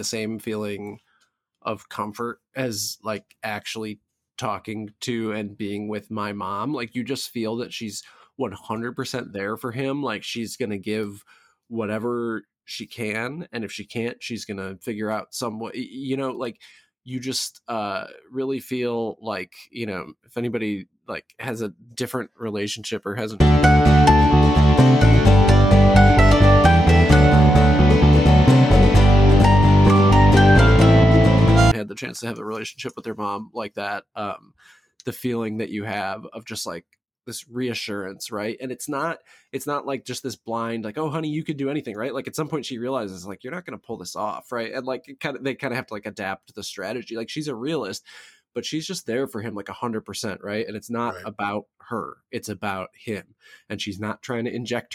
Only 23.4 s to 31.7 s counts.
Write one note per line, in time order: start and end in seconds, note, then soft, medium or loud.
23.40 23.55 D2 medium
23.40 23.61 D3 medium
23.40 23.63 D4 medium
23.40 23.63 F#4 medium
23.40 23.64 A4 medium
23.63 23.78 D2 medium
23.63 23.84 D3 medium
23.63 23.85 D4 medium
23.63 23.86 F#4 medium
23.63 23.87 A4 medium
23.63 24.07 F#5 medium
23.85 24.01 D2 medium
23.85 24.21 D3 medium
23.85 24.78 A3 medium
23.85 24.21 D4 medium
23.85 24.21 F#4 medium
23.85 24.20 A4 medium
24.07 24.24 D2 medium
24.07 24.54 D4 medium
24.07 25.01 A5 loud
24.21 24.45 D4 soft
24.21 24.43 F#4 medium
24.21 24.42 A4 soft
24.31 24.48 D2 loud
24.31 25.24 F#4 medium
24.43 24.55 D4 soft
24.43 24.56 F#4 medium
24.43 24.55 A4 medium
24.55 24.71 D2 medium
24.55 24.76 D3 medium
24.55 24.77 D4 medium
24.55 24.78 F#4 medium
24.55 24.79 A4 medium
24.77 24.94 C3 medium
24.77 25.00 D3 medium
24.77 25.27 A3 medium
24.77 25.01 D4 medium
24.77 25.02 F#4 medium
24.77 25.03 A4 loud
25.01 25.17 A1 medium
25.01 25.13 D3 medium
25.01 25.14 D4 medium
25.01 25.13 F#4 medium
25.01 25.12 A4 medium
25.01 25.23 F#5 medium
25.13 25.25 D4 soft
25.13 25.25 F#4 soft
25.13 25.25 A4 soft
25.25 25.40 G1 medium
25.25 25.46 G3 medium
25.25 25.49 B3 medium
25.25 25.47 D4 medium
25.25 25.49 A4 medium
25.48 25.63 G1 medium
25.48 25.70 G3 medium
25.48 25.72 B3 medium
25.48 25.71 D4 medium
25.48 25.72 A4 medium
25.48 25.91 D5 medium
25.71 25.86 G1 medium
25.71 26.06 G3 medium
25.71 26.07 B3 medium
25.71 26.06 D4 medium
25.71 26.05 A4 medium
25.94 26.09 G1 medium
25.94 26.40 D4 medium
25.94 26.18 F#5 loud
26.06 26.29 B3 medium
26.06 26.30 D4 soft
26.06 26.27 A4 medium
26.17 26.32 G1 loud
26.17 27.10 A4 medium
26.17 26.30 E5 medium
26.28 26.41 B3 medium
26.28 26.42 D4 soft
26.28 26.40 A4 medium
26.28 26.66 D5 medium
26.40 26.55 G1 medium
26.40 26.62 G3 medium
26.40 26.64 B3 medium
26.40 26.64 D4 medium
26.44 26.65 A4 medium
26.64 26.79 E2 medium
26.64 26.86 G3 medium
26.64 26.88 B3 medium
26.64 26.87 D4 medium
26.64 26.88 A4 medium
26.64 26.88 G5 loud
26.87 27.02 E2 medium
26.87 26.99 G3 medium
26.87 26.99 B3 medium
26.87 26.99 D4 medium
26.87 26.98 A4 medium
26.87 27.12 E5 medium
26.99 27.10 B3 soft
26.99 27.10 D4 soft
26.99 27.10 A4 medium
27.09 27.25 D2 loud
27.09 27.33 D3 medium
27.09 27.30 F#3 medium
27.09 27.32 B3 medium
27.09 27.32 D4 medium
27.09 27.33 A4 medium
27.09 28.69 F#5 loud
27.31 27.48 D2 medium
27.31 27.55 F#3 medium
27.31 27.56 B3 medium
27.31 27.55 D4 medium
27.31 27.56 A4 medium
27.55 27.70 D2 medium
27.55 27.90 D3 medium
27.55 27.91 F#3 medium
27.55 28.47 A3 medium
27.55 27.91 B3 medium
27.55 27.91 D4 medium
27.55 27.89 A4 medium
27.79 27.94 D2 medium
27.79 28.24 B3 medium
27.90 28.14 B3 medium
27.90 28.15 D4 medium
27.90 28.12 A4 medium
28.02 28.17 D2 medium
28.02 28.95 A4 medium
28.13 28.26 B3 medium
28.13 28.25 D4 medium
28.13 28.25 A4 medium
28.25 28.40 D2 medium
28.25 28.48 F#3 medium
28.25 28.49 B3 medium
28.25 28.48 D4 medium
28.25 28.49 A4 medium
28.47 28.63 C3 medium
28.47 28.71 D3 medium
28.47 28.70 F#3 medium
28.47 28.95 A3 medium
28.47 28.72 B3 medium
28.47 28.71 D4 loud
28.47 28.73 A4 medium
28.70 28.86 F#1 loud
28.70 28.83 F#3 medium
28.70 28.83 B3 medium
28.70 28.84 D4 medium
28.75 28.81 A4 medium
28.83 28.95 B3 medium
28.83 28.96 D4 soft
28.83 28.94 A4 medium
28.94 29.37 G1 medium
28.94 29.29 G2 medium
28.94 29.30 D3 medium
28.94 29.30 G3 medium
28.94 29.30 B3 medium
28.94 29.30 D4 medium
28.94 29.29 G4 medium
29.30 29.40 G3 soft
29.30 29.41 B3 medium
29.30 29.41 D4 medium
29.30 29.41 G4 medium
29.40 29.61 G1 medium
29.40 29.52 G2 medium
29.40 29.53 D3 medium
29.40 29.53 G3 medium
29.40 29.52 B3 medium
29.40 29.52 D4 medium
29.40 29.50 G4 medium
29.44 29.87 A#5 loud
29.51 29.61 G3 soft
29.51 29.63 B3 soft
29.51 29.64 D4 soft
29.51 29.64 G4 soft
29.63 29.85 G1 medium
29.63 30.32 G2 medium
29.63 30.32 D3 medium
29.63 29.84 G3 medium
29.63 29.85 B3 medium
29.63 29.86 D4 medium
29.63 29.87 G4 medium
29.85 30.08 G2 medium
29.85 29.98 G3 medium
29.85 29.97 B3 medium
29.85 29.96 D4 medium
29.85 29.95 G4 medium
29.90 30.11 D6 medium
29.96 30.31 G3 soft
29.96 30.32 B3 soft
29.96 30.32 D4 soft
29.96 30.32 G4 medium
30.10 30.31 G1 medium
30.10 30.34 A#5 medium
30.32 30.54 G1 medium
30.32 30.56 G2 medium
30.32 30.56 D3 medium
30.32 30.55 G3 medium
30.32 30.56 B3 medium
30.32 30.56 D4 medium
30.32 30.57 G4 medium
30.37 30.57 G5 medium
30.55 30.77 A1 medium
30.55 31.23 A2 medium
30.55 30.67 E3 medium
30.55 31.24 A3 loud
30.55 30.68 C4 medium
30.55 30.68 E4 medium
30.55 30.66 A4 medium
30.55 30.80 F5 medium
30.68 30.79 C4 soft
30.68 30.79 E4 soft
30.68 30.79 A4 soft
30.78 31.00 A1 medium
30.78 31.14 A2 medium
30.78 31.14 E3 medium
30.78 31.14 C4 medium
30.78 31.12 E4 medium
30.78 31.10 A4 medium
30.78 31.70 E5 medium
31.02 31.23 A1 medium
31.11 31.24 C4 medium
31.11 31.25 E4 soft
31.11 31.24 A4 medium
31.24 31.46 A1 medium
31.24 31.36 A2 medium
31.24 31.37 E3 medium
31.24 31.71 A3 medium
31.24 31.37 C4 medium
31.24 31.37 E4 medium
31.24 31.37 A4 medium
31.38 31.47 C4 soft
31.38 31.48 E4 medium
31.38 31.48 A4 medium
31.47 31.69 A1 medium
31.47 31.69 E3 medium
31.47 31.70 C4 medium
31.47 31.71 E4 medium
31.47 31.71 A4 medium
31.57 31.71 F5 medium